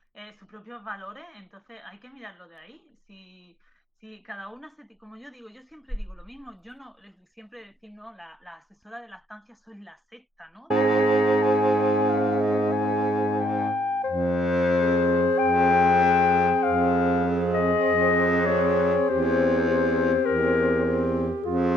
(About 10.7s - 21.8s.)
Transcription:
10.70 13.68 G#2 soft
10.70 13.68 C4 soft
10.70 13.42 G#4 medium
10.76 11.44 A#5 soft
11.43 12.10 G#5 soft
12.09 12.43 F5 soft
12.41 12.74 D#5 soft
12.72 13.41 G#5 medium
13.40 14.04 G5 soft
14.04 15.26 F2 medium
14.04 15.40 C5 medium
14.72 16.01 C4 soft
14.72 16.01 G#4 soft
15.39 16.50 F2 medium
15.39 16.65 G5 medium
16.03 17.22 C4 soft
16.03 17.23 G#4 soft
16.63 17.72 F2 medium
16.63 17.37 F5 medium
17.25 18.45 C4 soft
17.25 18.46 G#4 soft
17.54 18.48 D#5 medium
17.86 18.95 F2 medium
18.47 19.08 C4 soft
18.47 19.08 G#4 soft
18.47 19.10 C#5 medium
19.09 20.13 E2 medium
19.09 19.67 C4 soft
19.09 19.67 G4 soft
19.09 20.27 C5 medium
19.69 20.82 C4 soft
19.69 20.82 G4 soft
20.25 21.29 E2 medium
20.25 21.15 A#4 medium
20.84 21.26 C4 soft
20.84 21.41 G4 soft
21.42 21.76 F2 medium
21.42 21.76 C4 soft
21.42 21.76 F4 soft
21.42 21.76 G#4 medium

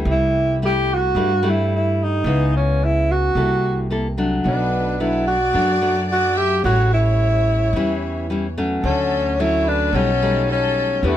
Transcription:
0.00 0.57 G3 medium
0.00 0.57 A3 medium
0.00 0.57 E4 medium
0.05 1.11 C2 loud
0.05 1.13 C3 medium
0.11 0.59 E4 loud
0.62 1.12 G3 medium
0.62 1.12 A3 medium
0.62 1.12 E4 medium
0.62 0.95 G4 loud
0.94 1.51 F#4 loud
1.15 2.21 G2 medium
1.15 2.23 G2 medium
1.15 1.32 G3 medium
1.15 1.32 A3 medium
1.15 1.33 E4 medium
1.43 2.21 G3 medium
1.43 2.21 A3 medium
1.43 2.21 E4 medium
1.49 1.73 E4 medium
1.75 2.04 E4 medium
2.03 2.55 D#4 medium
2.24 3.30 C#2 loud
2.24 3.33 C#3 medium
2.24 3.31 G#3 medium
2.24 3.31 B3 soft
2.24 3.31 E4 medium
2.56 2.86 C#4 medium
2.84 3.13 E4 medium
3.11 3.92 F#4 medium
3.35 4.41 C2 medium
3.35 4.43 C3 soft
3.35 3.86 A#3 soft
3.35 3.86 E4 medium
3.35 3.86 A4 medium
3.90 4.06 A#3 medium
3.90 4.07 E4 medium
3.90 4.07 A4 medium
4.18 4.95 F#3 medium
4.18 4.95 A3 medium
4.18 4.96 D4 medium
4.44 5.51 B1 loud
4.44 5.51 B2 medium
4.44 5.01 D4 medium
4.44 4.96 B4 medium
4.98 5.35 F#3 medium
4.98 5.35 A3 medium
4.98 5.35 D4 medium
4.98 5.27 E4 medium
4.98 5.26 B4 medium
5.26 6.05 F#4 loud
5.26 6.05 D5 medium
5.54 6.61 F#2 medium
5.54 6.60 F#2 medium
5.54 5.77 F#3 soft
5.54 5.77 A3 medium
5.54 5.78 D4 medium
5.82 6.60 F#3 medium
5.82 6.60 A3 medium
5.82 6.60 D4 medium
6.09 6.39 F#4 loud
6.09 6.34 D5 medium
6.35 6.64 G4 loud
6.35 6.63 E5 medium
6.63 7.70 A1 loud
6.63 7.72 A2 medium
6.63 7.70 G3 medium
6.63 7.70 C#4 medium
6.63 7.71 E4 medium
6.63 6.90 F#4 loud
6.63 6.89 C#5 medium
6.91 8.53 E4 loud
6.91 8.52 C#5 medium
7.73 8.79 E2 loud
7.73 8.82 E3 medium
7.73 8.25 G3 medium
7.73 8.25 C#4 medium
7.73 8.26 E4 medium
8.30 8.45 G3 medium
8.30 8.46 C#4 medium
8.30 8.46 E4 medium
8.58 9.35 F#3 medium
8.58 9.35 A3 medium
8.58 9.35 C#4 medium
8.83 9.89 D2 loud
8.83 9.91 D3 medium
8.83 9.42 C#4 loud
8.83 9.34 A4 medium
9.38 9.90 F#3 medium
9.38 9.90 A3 medium
9.38 9.90 C#4 medium
9.38 9.69 E4 loud
9.38 9.66 C#5 medium
9.64 9.97 D4 loud
9.64 9.92 B4 medium
9.93 10.99 B1 loud
9.93 11.01 B2 medium
9.93 10.10 G3 medium
9.93 10.10 A3 medium
9.93 10.49 C#4 loud
9.93 10.11 D#4 medium
9.93 10.46 A4 medium
10.22 10.99 G3 medium
10.22 11.00 A3 medium
10.22 11.00 D#4 medium
10.47 10.98 A4 medium
10.52 11.08 C#4 medium
11.03 11.16 E2 loud
11.03 11.16 E3 medium
11.03 11.16 B3 medium
11.03 11.16 D4 medium
11.03 11.16 E4 medium
11.03 11.16 G4 medium
11.07 11.16 A3 loud

